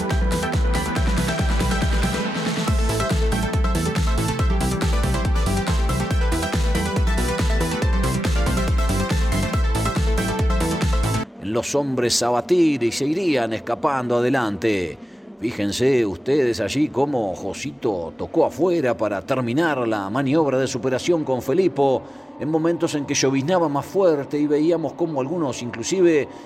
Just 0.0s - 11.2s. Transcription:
Already playing: riser
0.10 A3 E5 G5 G6, kick, snare, closed hi-hat
0.21 A3 B4 B5, high conga
0.32 E2 A3 B4 B5, snare, open hi-hat
0.43 A4 E5 G5 G6, closed hi-hat
0.53 A3 B4 B5, kick, snare, closed hi-hat
0.64 A3 B4 B5
0.75 D2 A4 G5 B5 B6, snare, open hi-hat
0.86 A3 B4 B5, closed hi-hat
0.96 A3 E5 G5 G6, kick, snare, closed hi-hat
1.07 A3 B4 B5, snare, high conga
1.18 C2 A3 B4 B5, snare, open hi-hat
1.28 A4 E5 G5 G6, snare, closed hi-hat
1.39 A3 E5 G5 G6, kick, snare, closed hi-hat
1.50 A3 B4 B5, snare
1.60 C2 A3 B4 B5, kick, snare, open hi-hat, high conga
1.71 A4 E5 G5 G6, snare, closed hi-hat
1.82 A3 E5 G5 G6, kick, snare, closed hi-hat
1.93 A3 B4 B5, snare
2.03 C2 A3 E5 G5 G6, snare, open hi-hat, high conga
2.14 A3 B4 B5, snare, closed hi-hat
2.25 A3
2.36 A3, snare
2.46 A3, snare
2.57 A3, snare
2.67 A3 C5 E5 E6, kick, closed hi-hat, crash
2.78 A4 A5
2.89 A1 E4 A4 A5, open hi-hat
3.00 G3 C5 E5 E6, closed hi-hat
3.10 A4 A5, kick, snare, closed hi-hat
3.21 A3 A4 A5
3.32 A1 A3 E5 G5 G6, open hi-hat, high conga
3.43 G3 A4 A5, closed hi-hat
3.53 A3 A4 A5, kick, closed hi-hat
3.64 A4 C5 E5 E6, high conga
3.75 E2 E4 A4 A5, open hi-hat
3.85 G3 A4 A5, closed hi-hat
3.96 A4 A5, kick, snare, closed hi-hat
4.07 A3 C5 E5 E6
4.18 A1 E3 A4 A5, open hi-hat
4.28 A3 A4 A5, closed hi-hat
4.39 A3 C5 E5 E6, kick, closed hi-hat
4.50 G4 A4 G5, high conga
4.60 C2 E4 G4 G5, open hi-hat
4.71 G3, closed hi-hat
4.82 G4 A4 G5, kick, snare, closed hi-hat
4.93 A3 B4 D5 D6
5.03 C2 A3 G4 G5, kick, open hi-hat, high conga
5.14 G3 E4 C5 C6, closed hi-hat
5.25 A3 G4 G5, kick, closed hi-hat
5.35 A4 B4 D5 D6, snare
5.46 G1 E4 G4 G5, open hi-hat, high conga
5.57 G3 G4 G5, closed hi-hat
5.68 E4 A4 C5 C6, kick, snare, closed hi-hat
5.78 A3 G4 G5
5.89 C2 E3 C5 E5 E6, open hi-hat, high conga
6.00 A3 G4 G5, closed hi-hat
6.10 A3 E5 G5 G6, kick, closed hi-hat
6.21 A4 B4 B5
6.32 E2 E4 B4 B5, open hi-hat
6.42 G3 E5 G5 G6, closed hi-hat
6.53 A4 B4 B5, kick, snare, closed hi-hat
6.64 A3 B4 B5
6.75 E2 A3 G5 B5 B6, open hi-hat, high conga
6.85 G3 B4 B5, closed hi-hat
6.96 A3 B4 B5, kick, closed hi-hat
7.07 A4 E5 A5 A6, high conga
7.17 B1 E4 B4 B5, open hi-hat
7.28 G3 B4 B5, closed hi-hat
7.39 A4 B4 B5, kick, snare, closed hi-hat
7.50 A3 E5 A5 A6
7.60 E2 E3 B4 B5, open hi-hat
7.71 A3 B4, closed hi-hat
7.82 A3 C5 A5 A6, kick, closed hi-hat
7.93 A4 C5 C6, high conga
8.03 C2 E4 C5 C6, open hi-hat
8.14 G3, closed hi-hat
8.25 A4 C5 C6, kick, snare, closed hi-hat
8.35 A3 D5 F5 F6
8.46 C2 A3 C5 C6, kick, open hi-hat, high conga
8.57 G3 C5 E5 E6, closed hi-hat
8.68 A3 C5 C6, kick, closed hi-hat
8.78 A4 C5 E5 E6, snare
8.89 G1 E4 C5 C6, open hi-hat, high conga
9.00 G3 C5 C6, closed hi-hat
9.10 A4 C5 A5 A6, kick, snare, closed hi-hat
9.21 A3 C5 C6
9.32 G1 E3 E5 C6 C7, open hi-hat, high conga
9.42 A3 C5 C6, closed hi-hat
9.53 A3 C5 E5 E6, kick, closed hi-hat
9.64 A4 A5
9.74 A1 E4 A4 A5, open hi-hat
9.85 G3 C5 E5 E6, closed hi-hat
9.96 A4 A5, kick, snare, closed hi-hat
10.07 A3 A4 A5
10.18 A1 A3 E5 G5 G6, open hi-hat, high conga
10.28 G3 A4 A5, closed hi-hat
10.39 A3 A4, kick, closed hi-hat
10.50 A4 C5 E5 E6, high conga
10.60 E2 E4 A4 A5, open hi-hat
10.71 G3 A4 A5, closed hi-hat
10.82 A4, kick, snare, closed hi-hat
10.93 A3 C5 E5 E6
11.03 A1 E3 A4 A5, open hi-hat
11.14 A3 A4 A5, closed hi-hat

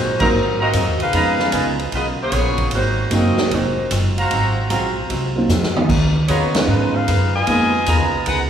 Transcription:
Already playing: G#2 A#2 F#3 A#3 C4 D#4 F4 F#4 C5
0.20 F#3 A#3 C4 D#4 F4 F#4 A#4 C5 F5 A#5, kick, crash
0.34 G#2 F#3 C4 F4
0.60 C4 F#4 A#4 C5 D#5 F5 A#5
0.73 F#2 G#2 F#3 C4 F4, kick, hi-hat pedal, ride
0.87 D#2
1.00 C2 D#4 G#4 B4 F5, ride
1.12 F2 C#3 G#3 B3 C#4 D#4 F4 B4 D#5 A#5, kick, ride
1.17 A#4
1.39 snare
1.52 C#2 C#3 B3 F4 A#4 B4 D#5 G#5, kick, hi-hat pedal, ride
1.79 ride
1.92 B1 C#3 B3 F4 G#4 D#5, kick, ride
1.97 A#4
2.22 B3 F4 G#4 C#5
2.32 A#1 C#3 B3 F4 A#4, kick, hi-hat pedal, ride
2.58 kick, ride
2.71 G#1 G#2 F#3 A#3, kick, ride
2.75 C4 D#4 F4 F#4 C5
3.11 F#1 G#2 F#3 A#3 C4 D#4 F4 F#4 A#4 D#5 F5, kick, hi-hat pedal, ride
3.38 muted upright bass stroke, snare
3.51 F1 G#2 F#3 A#3 C4 D#4 F#4 C5, kick, ride
3.55 F4
3.91 F#1 G#2 F#3 C4 F4, kick, hi-hat pedal, ride
4.17 F#4 C5 F5 A#5, ride
4.30 G#1 G#2 F#3 C4 F4, kick, ride
4.70 A#1 G#2 F#3 C4 F4 F#4 C5 F5 A#5, kick, hi-hat pedal, ride
5.09 C2 G#2 F#3 C4 F4, kick, ride
5.35 F#3 A#3 C4 D#4 F4
5.49 F2 G#2 F#3 C4 F4, snare, hi-hat pedal
5.63 snare
5.75 G#3 A#3 B3 D#4 F4, mid tom
5.88 C#2 C#3 B3 F4 A#4, kick, crash
6.28 D#2 C#3 B3 F4 G#4 A#4 B4 C#5 D#5 A#5, kick, hi-hat pedal, ride
6.54 G#3 B3 C#4 D#4 F4 B4, snare, ride
6.68 G#2 C#3 B3 F4 A#4
6.95 D#4 G#4 B4 F5
7.08 F#2 C#3 B3 F4 A#4, kick, hi-hat pedal, ride
7.35 F4 B4 D#5 G#5
7.47 C#3 G#3 A#3 B3 D#4 F4, kick, ride
7.51 A#4
7.86 D#2 C#3 B3 F4 A#4 B4 D#5 A#5, kick, hi-hat pedal, ride
8.00 C#2
8.14 B1
8.26 C#2 C#3 B3 D#4 F4 G#4 B4 F#5, kick, ride
8.30 A#4

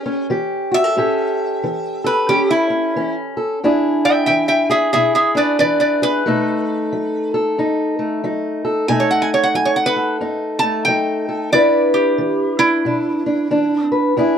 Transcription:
Already playing: E3 G4 A4
0.06 C#4
0.30 E3 G4
0.72 F#4 E5
0.84 A4
0.97 A2 C#4 G4 A4
1.64 E3
2.04 A4 B4
2.29 E3 C#4 G4
2.51 E4
2.70 C#4
2.96 E3 C#4
3.37 A4
3.64 E2 D4 E4 G#4
4.05 E5 G5
4.26 E3 E5 G5
4.48 E5 G5
4.70 G#4 E5
4.93 B2 E4 G#4 E5
5.15 G#4 E5
5.35 D4 B4 D5
5.59 E3 E4 B4 D5
5.80 B4 D5
6.02 G#4 B4
6.26 B2 A3 D#4 A4
6.93 F#3
7.34 A4
7.58 F#2 D#4
7.99 A3
8.24 F#3 D#4
8.65 A4
8.88 B2 A3 D#4 A4 G#5
9.00 C#5
9.11 F#5
9.22 G#5
9.34 C#5
9.43 F#5
9.55 F#3 G#5
9.65 C#5
9.76 F#5
9.86 B4
9.96 A4
10.21 F#2 D#4
10.59 A3 A5
10.85 F#3 D#4 G5
11.29 A4
11.52 E2 D4 E4 B4 D5
11.94 G4
12.18 E3
12.59 D4 E4
12.85 B2 D4
13.26 D4
13.51 E3 D4
13.92 B4
14.17 E2 D4 E4 G#4

